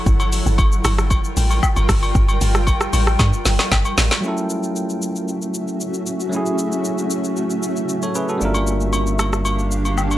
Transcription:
0.06 G1 G3 F4 A#4 G5, kick, shaker
0.20 high agogo, shaker
0.32 open hi-hat, shaker
0.46 G1, shaker
0.58 kick, high agogo, shaker
0.72 shaker
0.84 G1, cross-stick, open hi-hat, high agogo, shaker
0.98 cross-stick, shaker
1.10 kick, high agogo, shaker
1.24 shaker
1.37 A1, open hi-hat, shaker
1.51 high agogo, shaker
1.63 kick, low woodblock, shaker
1.76 G1, high agogo, shaker
1.89 G1, kick, cross-stick, open hi-hat, shaker
2.03 high agogo, shaker
2.15 G1, kick, shaker
2.29 high agogo, shaker
2.41 G1, open hi-hat, shaker
2.55 cross-stick, shaker
2.67 kick, high agogo, shaker
2.81 cross-stick, shaker
2.93 A1, open hi-hat, high agogo, shaker
3.07 cross-stick, shaker
3.19 G2, kick, snare, high agogo, shaker
3.33 shaker
3.46 G1, snare, open hi-hat, shaker
3.59 snare, high agogo, shaker
3.72 G1, kick, snare, low woodblock, shaker
3.85 high agogo, shaker
3.98 A1, snare, open hi-hat, shaker
4.11 snare, high agogo, shaker
4.21 F#3 A3 C#4 F#4 E5, shaker
4.26 E4 A4
4.37 shaker
4.50 shaker
4.63 shaker
4.76 shaker
4.90 shaker
5.02 shaker
5.16 shaker
5.28 shaker
5.42 shaker
5.54 shaker
5.68 shaker
5.81 shaker
5.94 shaker
6.06 shaker
6.20 shaker
6.29 F#3 A3 C#4, shaker
6.35 E4 G#4
6.46 shaker
6.59 shaker
6.72 shaker
6.85 shaker
6.98 shaker
7.11 shaker
7.24 shaker
7.37 shaker
7.50 shaker
7.63 shaker
7.76 shaker
7.89 shaker
8.02 A4 C#5, shaker
8.15 G#4 B4, shaker
8.29 F#4 A4, shaker
8.38 G1 G3 A#3 D4 G4 F5, shaker
8.43 F4 A#4
8.54 high agogo, shaker
8.67 shaker
8.81 shaker
8.93 high agogo, shaker
9.07 shaker
9.19 cross-stick, high agogo, shaker
9.33 cross-stick, shaker
9.45 high agogo, shaker
9.59 shaker
9.71 shaker
9.85 high agogo, shaker
9.98 low woodblock, shaker
10.11 high agogo, shaker

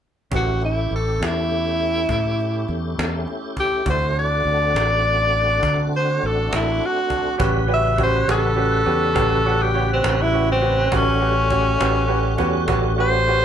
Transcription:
0.31 A1 A3 C#4 E4 G4 B4, cajon bass
0.35 F#4
0.61 E4, cajon slap
0.91 A1, cajon slap
0.96 A4
1.21 E2, cajon slap
1.25 E4
1.51 cajon slap
1.80 cajon slap
2.09 A2, cajon bass
2.39 cajon slap
2.68 E2, cajon slap
2.98 E2, cajon slap
3.27 cajon slap
3.57 G4, cajon bass
3.85 D2 A3 C4 D4 E4 F#4 C5, cajon bass
3.90 C5
4.15 D5, cajon slap
4.45 D2, cajon slap
4.46 cajon slap
4.75 A1, cajon slap
5.04 cajon slap
5.34 cajon slap
5.63 D3, cajon bass
5.92 C5, cajon slap
6.22 A1 A4, cajon slap
6.53 A1 E4, cajon slap
6.81 cajon slap
6.86 F#4
7.10 cajon bass
7.38 A1 C#3 G3 C#4 F#4 G4 B4, cajon bass
7.67 C#4 F#4 G4 B4
7.74 E5
7.97 C#4 F#4 G4 B4, cajon bass
8.03 C5
8.27 A1 C#4 F#4 G4 B4, cajon slap
8.31 A4
8.55 C#4 F#4 G4 B4
8.85 E2 C#4 F#4 G4 B4, cajon slap
9.14 A1 C#4 F#4 G4 B4, cajon bass
9.45 C#4 F#4 G4 A4
9.63 G4
9.73 C#4 F#4 G4 C#5, cajon slap
9.93 C4
10.03 A1 C#4 F#4 G4 B4, cajon slap
10.22 E4
10.33 C#4 F#4 G4 B4
10.52 C4
10.61 C#4 F#4 G4 B4, cajon slap
10.90 A1 G3 A3 C#4 F#4 G4 B4, cajon bass
10.96 C#4
11.20 C#4 F#4 G4 B4
11.50 C#4 F#4 G4 C#5, cajon bass
11.79 A1 C#4 F#4 G4 B4, cajon slap
12.07 C#4 F#4 G4 B4
12.38 E2 C#4 F#4 G4 B4, cajon bass
12.68 A1 C#4 F#4 G4 B4, cajon bass
12.98 C#4 F#4 G4 B4 C5
13.27 C#4 F#4 G4 B4, cajon slap

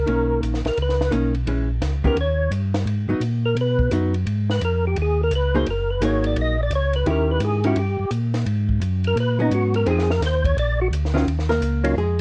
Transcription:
Already playing: A#4
0.06 B1 D#3 A#3 C#4, ride
0.42 A#1, hi-hat pedal, ride
0.54 snare
0.65 A#1 A#4, snare, ride
0.77 C#2, ride
0.82 B4
0.89 snare
1.01 snare
1.11 B1 D#3 A#3 C#4, hi-hat pedal, ride
1.35 ride
1.46 A#1 E3 G#3 C#4, ride
1.81 C#2, snare, hi-hat pedal, ride
2.04 C#2 D#3 B3 C#4 G4 A#4, kick
2.16 D#2, ride
2.21 C#5
2.51 G2, hi-hat pedal, ride
2.74 snare, ride
2.86 G#2, ride
3.08 G#2 F#3 B3 D#4
3.20 A#2, hi-hat pedal, ride
3.46 A#4
3.55 B2, ride
3.61 B4
3.79 kick
3.91 F#2 F#3 B3 D#4, hi-hat pedal, ride
4.14 ride
4.26 G#2, ride
4.50 B4, snare
4.61 F2 A#4, hi-hat pedal, ride
4.87 G4
4.96 D#2, ride
5.02 G#4
5.23 A#4
5.31 C#2, hi-hat pedal, ride
5.35 B4
5.54 F#3 A#3 D#4 G#4 C5
5.66 F#1, ride
5.70 A#4
5.91 B4
6.01 G#1 F#3 A#3 D#4 G#4 C#5, hi-hat pedal, ride
6.24 D5, ride
6.36 A#1, ride
6.41 D#5
6.63 D5
6.71 C#2, hi-hat pedal, ride
6.75 C#5
6.93 B4, ride
7.06 D#2 D#3 C#4 E4 G4, ride
7.11 A#4
7.31 B4
7.40 G#2, hi-hat pedal, ride
7.44 G#4
7.64 D#3 C#4 E4 F#4 G4, ride
7.75 G2 G4, ride
7.99 G2
8.11 A#2, hi-hat pedal, ride
8.34 snare, ride
8.46 G#2, ride
8.69 kick
8.80 F#2, hi-hat pedal, ride
9.04 A#4, ride
9.16 A#2, ride
9.20 B4
9.39 F#3 B3 C#4 D#4
9.51 G#2 F#4, hi-hat pedal, ride
9.74 A#4, ride
9.86 F2 F3 C4 D#4 G#4, ride
9.91 G#4
9.99 snare
10.10 A#4, snare
10.21 D#2, snare, hi-hat pedal, ride
10.26 C5
10.44 C#5, kick, ride
10.57 A#1 D5, ride
10.81 F#4
10.91 D2, hi-hat pedal, ride
11.05 snare
11.14 D#3 F#3 C#4 F4, snare
11.27 D#2, ride
11.39 snare
11.49 A#3 A#4, snare
11.61 C#2, hi-hat pedal, ride
11.84 F#3 A#3 C#4 D#4 F4, ride
11.97 F2 G#3 G#4

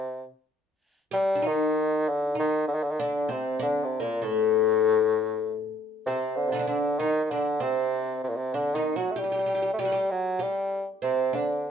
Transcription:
Already playing: C3
1.11 G3 G4
1.35 D4
1.42 D#4
1.47 D#3
2.08 D3
2.35 D#4
2.39 D#3
2.68 D3
2.75 D#3
2.83 D3
2.91 D#3
3.00 D3 D4
3.29 C3 C4
3.59 D3 D4
3.84 C3
4.00 A#2 A#3
4.22 A2 A3
6.06 C3 C4
6.36 D3
6.47 C3 D3
6.52 D4 D#4
6.59 D4
6.67 D3 D4
6.99 D#3 D#4
7.24 D#3
7.30 D3 D4
7.60 C3 C4
8.24 C3
8.29 A#2
8.37 C3
8.54 D3 D4
8.75 D#3 D#4
8.96 F#3 F#4
9.11 A3
9.16 G3 G4
9.24 G4
9.32 G4
9.39 G4
9.46 G4
9.55 G4
9.62 G4
9.74 A3
9.79 G3 G4
9.85 F#4
9.92 G4
10.11 F#3
10.39 G3 G4
11.02 C3 C4
11.33 D3 D4

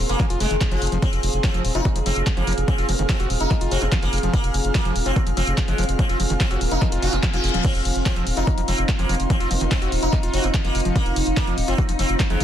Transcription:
Already playing: C4 F4 G#4 F5 C6
0.00 A#3
0.09 F1 A#3, closed hi-hat
0.20 F3, kick, clap, closed hi-hat
0.30 F1 F4, closed hi-hat
0.40 F1 G#3, open hi-hat
0.51 F1 D#3, closed hi-hat
0.61 F3, kick, clap, closed hi-hat
0.71 F#1 F3, closed hi-hat
0.82 F1, open hi-hat
0.87 closed hi-hat
0.92 F1 F3, closed hi-hat
1.02 F3 C4, kick, closed hi-hat
1.13 F1, closed hi-hat
1.23 F1, open hi-hat
1.34 F1, closed hi-hat
1.44 F3 C4, kick, clap, closed hi-hat
1.54 F1 F3, closed hi-hat
1.65 D#1 F6, open hi-hat
1.75 F1 D#4 F4, closed hi-hat
1.85 F#4, kick, closed hi-hat
1.96 F1 F3, closed hi-hat
2.06 F1 F3 C4, open hi-hat
2.16 F1, closed hi-hat
2.27 F3, kick, clap, closed hi-hat
2.37 F#1 F3 A#3 C4, closed hi-hat
2.47 F1 F3, open hi-hat
2.52 closed hi-hat
2.58 F1, closed hi-hat
2.68 F3 C4, kick, closed hi-hat
2.78 F1 F4, closed hi-hat
2.89 F1 F3 A#3, open hi-hat
2.99 F1 D#3 A#3, closed hi-hat
3.09 F3 C4, kick, clap, closed hi-hat
3.20 F1 F#4, closed hi-hat
3.30 D#1, open hi-hat
3.40 F1 D#4, closed hi-hat
3.51 F3, kick, clap, closed hi-hat
3.61 F1 F4, closed hi-hat
3.71 F1 C4 F#4, open hi-hat
3.82 F1 G#3, closed hi-hat
3.92 F3, kick, clap, closed hi-hat
4.02 F#1 F3 A#3, closed hi-hat
4.13 F1, open hi-hat
4.18 closed hi-hat
4.23 F1 F3, closed hi-hat
4.33 F3 A#3, kick, closed hi-hat
4.44 F1, closed hi-hat
4.54 F1, open hi-hat
4.65 F1, closed hi-hat
4.75 F3 A#3, kick, clap, closed hi-hat
4.85 F1 F3, closed hi-hat
4.96 D#1, open hi-hat
5.06 F1 C4 F4, closed hi-hat
5.16 F#4, kick, closed hi-hat
5.27 F1 F3, closed hi-hat
5.37 F1 F3 C4, open hi-hat
5.47 F1, closed hi-hat
5.58 F3, kick, clap, closed hi-hat
5.68 F#1 F3 G#3 C4, closed hi-hat
5.78 F1 F3, open hi-hat
5.84 closed hi-hat
5.89 F1, closed hi-hat
5.99 F3 C4, kick, closed hi-hat
6.09 F1 F4, closed hi-hat
6.20 F1 F3, open hi-hat
6.30 F1 D#3, closed hi-hat
6.40 F3 C4, kick, clap, closed hi-hat
6.51 F1 C4 F#4, closed hi-hat
6.61 D#1 A#3, open hi-hat
6.71 F1 D#4, closed hi-hat
6.82 F3, kick, clap, closed hi-hat, reverse cymbal
6.92 F1 F4, closed hi-hat
7.02 F1 F4 F#4, open hi-hat
7.13 F1 G#3, closed hi-hat
7.23 F3, kick, clap, closed hi-hat
7.34 F1 F3 F4, closed hi-hat
7.44 F1, open hi-hat
7.49 closed hi-hat
7.54 D#1 F3, closed hi-hat
7.65 F3 C4 D#4, kick, closed hi-hat, crash
7.75 F1, closed hi-hat
7.85 F1, open hi-hat
7.96 F1, closed hi-hat
8.06 F3 C4, kick, clap, closed hi-hat
8.16 F1 F3, closed hi-hat
8.27 D#1 C6, open hi-hat
8.37 F1 D#4 F4, closed hi-hat
8.47 F#4, kick, closed hi-hat
8.58 F1 F3, closed hi-hat
8.68 F1 F3 C4, open hi-hat
8.78 F1, closed hi-hat
8.89 F3, kick, clap, closed hi-hat
8.99 F#1 F3 A#3 C4, closed hi-hat
9.09 F1 F3, open hi-hat
9.15 closed hi-hat
9.20 F1, closed hi-hat
9.30 F3 C4, kick, closed hi-hat
9.40 F1 F4, closed hi-hat
9.51 F1 F3 A#3, open hi-hat
9.61 F1 D#3 A#3, closed hi-hat
9.71 F3 C4, kick, clap, closed hi-hat
9.82 F1 F#4, closed hi-hat
9.92 D#1, open hi-hat
10.02 F1 D#4, closed hi-hat
10.13 F3, kick, clap, closed hi-hat
10.23 F1 F4, closed hi-hat
10.34 F1 C4 F#4, open hi-hat
10.44 F1 G#3, closed hi-hat
10.54 F3, kick, clap, closed hi-hat
10.65 F#1 F3 A#3, closed hi-hat
10.75 F1, open hi-hat
10.80 closed hi-hat
10.85 F1 F3, closed hi-hat
10.96 A#3, kick, closed hi-hat
11.04 F1 A#5, closed hi-hat
11.16 F1, open hi-hat
11.27 F1, closed hi-hat
11.37 F3 A#3, kick, clap, closed hi-hat
11.47 F1 F3, closed hi-hat
11.58 D#1, open hi-hat
11.68 F1 C4 F4, closed hi-hat
11.78 F#4, kick, closed hi-hat
11.89 F1 F3, closed hi-hat
11.99 F1 F3 C4, open hi-hat
12.09 F1, closed hi-hat
12.20 F3, kick, clap, closed hi-hat
12.30 F#1 F3 G#3 C4, closed hi-hat
12.40 F1 F3, open hi-hat

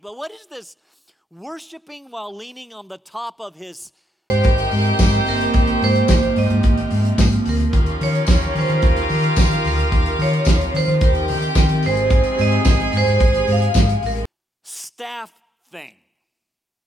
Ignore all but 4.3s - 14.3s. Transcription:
Already playing: C3 F3 G#3 D#4 G4 C5 G5
4.31 G#2, closed hi-hat
4.44 G#1 A#4, kick, closed hi-hat
4.58 closed hi-hat
4.71 G#2, open hi-hat
4.85 closed hi-hat
4.99 G#2, kick, snare, closed hi-hat, tambourine
5.13 closed hi-hat
5.26 G1 A#3 A#4, open hi-hat
5.41 closed hi-hat
5.54 G#1, kick, closed hi-hat
5.67 closed hi-hat
5.82 G#2 C5, open hi-hat
5.96 closed hi-hat
6.08 G#1, kick, snare, closed hi-hat, tambourine
6.23 closed hi-hat
6.36 G#2 D#5, open hi-hat
6.50 G#2, closed hi-hat
6.63 G#1, kick, closed hi-hat
6.78 closed hi-hat
6.90 G#2, open hi-hat
7.05 closed hi-hat
7.18 G#2, kick, snare, closed hi-hat, tambourine
7.32 closed hi-hat
7.45 D2 A#4, open hi-hat
7.60 closed hi-hat
7.73 D#2 D#3 C#4 F4 G4 A#4 F5, kick, closed hi-hat
7.86 closed hi-hat
8.01 D#3 C#5, open hi-hat
8.15 closed hi-hat
8.27 D#2, kick, snare, closed hi-hat, tambourine
8.42 closed hi-hat
8.55 D#3 C5, open hi-hat
8.69 D#3, closed hi-hat
8.82 D#2 A#4, kick, closed hi-hat
8.96 closed hi-hat
9.09 D#3, open hi-hat
9.24 closed hi-hat
9.36 D#3, kick, snare, closed hi-hat, tambourine
9.51 closed hi-hat
9.64 D2 A#4, open hi-hat
9.79 closed hi-hat
9.92 D#2 C3, kick, closed hi-hat
10.06 closed hi-hat
10.19 D#3 C#5, open hi-hat
10.33 closed hi-hat
10.45 D#2, kick, snare, closed hi-hat, tambourine
10.61 closed hi-hat
10.74 D#3 C5, open hi-hat
10.88 D#3, closed hi-hat
10.94 C5
11.01 D#2 G4 A#4 G5, kick, closed hi-hat
11.15 closed hi-hat
11.28 D#3, open hi-hat
11.42 closed hi-hat
11.55 D#3, kick, snare, closed hi-hat, tambourine
11.69 closed hi-hat
11.83 G#1 G#3 C4 D#4 G#4 C5 G#5, open hi-hat
11.97 closed hi-hat
12.10 kick, closed hi-hat
12.24 closed hi-hat
12.38 G#2 D#5, open hi-hat
12.52 closed hi-hat
12.65 G#1, kick, snare, closed hi-hat, tambourine
12.80 closed hi-hat
12.93 G#2, open hi-hat
12.97 C5
13.07 G#2, closed hi-hat
13.20 G#1, kick, closed hi-hat
13.34 closed hi-hat
13.47 G#2, open hi-hat
13.52 F5
13.62 closed hi-hat
13.74 G#2, kick, snare, closed hi-hat, tambourine
13.89 closed hi-hat
14.03 A1 A#4, open hi-hat
14.17 closed hi-hat

